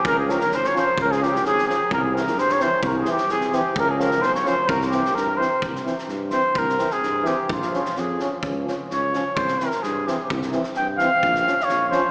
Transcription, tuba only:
\new Staff \with { instrumentName = "Tuba" } { \clef bass \time 2/4 \tempo 4 = 129 des,4 aes,,4 | des,4 aes,,4 | c,4 g,4 | c,4 c,4 |
des,4 b,,4 | c,4 g,4 | c,4 g,4 | c,4 g,4 |
bes,,4 f,4 | des,4 des,4 | c,4 g,4 | c,4 g,4 |
bes,,4 bes,,4 | }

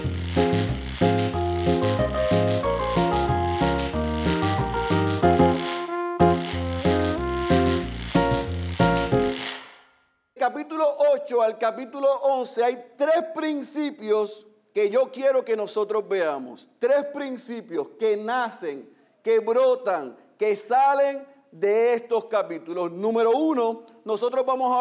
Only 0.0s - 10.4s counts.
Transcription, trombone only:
\new Staff \with { instrumentName = "Trombone" } { \time 4/4 \key f \minor \tempo 4 = 185 r1 | r1 | r1 | r1 |
r8 c'8 f'4 f'4 f'4 | c'4 ees'4 f'2 | r1 | aes'8 r2. r8 | }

